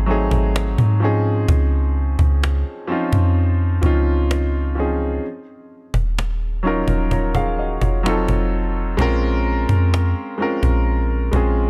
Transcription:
0.00 0.30 G#1 loud
0.00 0.06 F#3 medium
0.00 0.07 A3 medium
0.00 0.08 C4 medium
0.00 0.10 D#4 medium
0.00 0.11 G#4 medium
0.06 1.01 F#3 medium
0.06 1.01 A3 medium
0.06 1.00 C4 medium
0.06 1.02 D#4 medium
0.11 1.03 G#4 medium
0.31 0.77 G#1 medium
0.31 cajon bass medium
0.56 cajon slap loud
0.78 1.46 G#2 medium
0.78 cajon bass medium
1.00 2.72 F3 medium
1.00 2.72 C4 medium
1.00 2.73 C#4 medium
1.00 2.73 D#4 medium
1.04 2.74 G#4 loud
1.49 2.16 C#2 loud
1.49 cajon bass loud
2.19 2.64 C#2 loud
2.19 cajon bass medium
2.44 cajon slap loud
2.87 3.74 F3 medium
2.87 3.74 C4 medium
2.87 3.75 C#4 medium
2.87 3.75 D#4 medium
2.92 3.76 F4 medium
3.13 3.80 F2 loud
3.13 cajon bass medium
3.81 5.20 C#2 loud
3.81 4.68 F3 medium
3.81 4.68 C4 medium
3.81 4.69 C#4 medium
3.81 4.69 D#4 medium
3.81 cajon bass medium
3.86 4.70 F4 loud
4.31 cajon slap loud
4.75 5.23 F3 medium
4.75 5.23 C4 medium
4.75 5.24 C#4 medium
4.75 5.24 D#4 medium
4.80 5.25 G#4 medium
5.94 6.84 D#1 loud
5.94 cajon bass medium
6.19 cajon slap loud
6.63 7.49 F#3 medium
6.63 7.49 C#4 medium
6.63 7.50 D#4 medium
6.63 7.11 F4 medium
6.67 7.13 A#4 medium
6.88 7.78 D#1 loud
6.88 cajon bass medium
7.11 7.34 F4 medium
7.11 7.34 C#5 medium
7.11 cajon bass medium
7.35 7.58 G#4 medium
7.35 7.57 F5 medium
7.35 cajon bass medium
7.59 7.81 F#4 medium
7.59 7.81 D#5 medium
7.81 8.27 F1 medium
7.81 8.05 F4 medium
7.81 8.26 C#5 medium
7.81 cajon bass medium
8.03 8.89 F#3 medium
8.03 8.90 C4 medium
8.03 8.91 D#4 medium
8.03 8.91 F4 medium
8.03 cajon slap loud
8.08 8.92 A4 loud
8.29 8.96 F1 medium
8.29 cajon bass medium
8.97 9.66 A#1 loud
8.97 10.26 G#3 loud
8.97 10.27 C4 loud
8.97 10.27 C#4 loud
8.97 10.28 F4 loud
8.97 cajon bass loud
9.01 10.28 A#4 loud
9.69 10.14 F2 loud
9.69 cajon bass medium
9.94 cajon slap loud
10.38 11.24 G#3 medium
10.38 11.24 C4 medium
10.38 11.25 C#4 medium
10.38 11.26 F4 medium
10.42 11.26 A#4 loud
10.63 11.30 A#1 loud
10.63 cajon bass medium
11.31 11.70 A#1 medium
11.31 11.70 G#3 medium
11.31 11.70 C4 medium
11.31 11.70 C#4 medium
11.31 11.70 F4 medium
11.31 cajon bass medium
11.36 11.70 G#4 medium

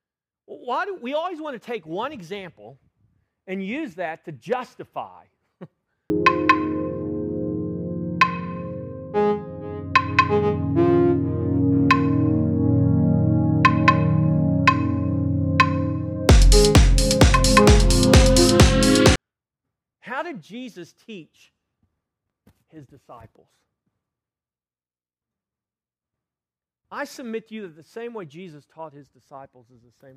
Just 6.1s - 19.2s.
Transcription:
6.10 8.90 F3 medium
6.10 8.86 G#3 medium
6.10 8.86 C4 medium
6.10 9.93 D#4 medium
6.10 8.86 F4 medium
6.10 9.88 G#4 medium
6.10 8.87 A#4 medium
6.10 8.90 C5 medium
6.26 high woodblock medium
6.49 high woodblock medium
8.21 high woodblock medium
8.90 16.29 D#3 medium
8.90 16.25 F#3 medium
8.90 16.25 A#3 medium
8.90 16.25 D#4 medium
8.90 16.25 D#5 medium
9.02 16.29 C#4 medium
9.13 9.31 G#4 medium
9.77 13.56 A#4 medium
9.95 high woodblock medium
10.19 high woodblock medium
10.29 10.37 G#4 medium
10.42 10.48 G#4 medium
10.75 11.11 F4 medium
11.91 high woodblock medium
13.42 19.16 C5 medium
13.65 high woodblock medium
13.88 high woodblock medium
14.67 high woodblock medium
15.60 high woodblock medium
16.29 19.16 F3 medium
16.29 19.16 G#3 medium
16.29 19.16 C4 medium
16.29 19.16 F4 medium
16.29 19.16 C5 loud
16.29 kick loud
16.29 snare soft
16.29 riser medium
16.42 closed hi-hat medium
16.52 16.69 G#4 medium
16.52 open hi-hat loud
16.65 closed hi-hat medium
16.71 19.16 D#4 medium
16.71 kick loud
16.71 snare soft
16.88 19.16 G#4 medium
16.98 open hi-hat loud
17.11 closed hi-hat medium
17.21 kick loud
17.21 snare medium
17.34 closed hi-hat soft
17.34 high woodblock medium
17.44 open hi-hat loud
17.57 17.73 G#4 medium
17.57 closed hi-hat medium
17.57 high woodblock medium
17.67 kick loud
17.67 snare medium
17.80 closed hi-hat medium
17.90 open hi-hat loud
18.03 closed hi-hat medium
18.13 kick loud
18.13 snare medium
18.26 closed hi-hat medium
18.36 18.45 F4 medium
18.36 open hi-hat loud
18.49 18.56 F4 medium
18.49 closed hi-hat medium
18.60 kick loud
18.60 snare medium
18.83 open hi-hat loud
18.95 closed hi-hat medium
19.06 kick loud
19.06 snare medium

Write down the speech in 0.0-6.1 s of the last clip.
Why do we always want to take one example and use that to justify?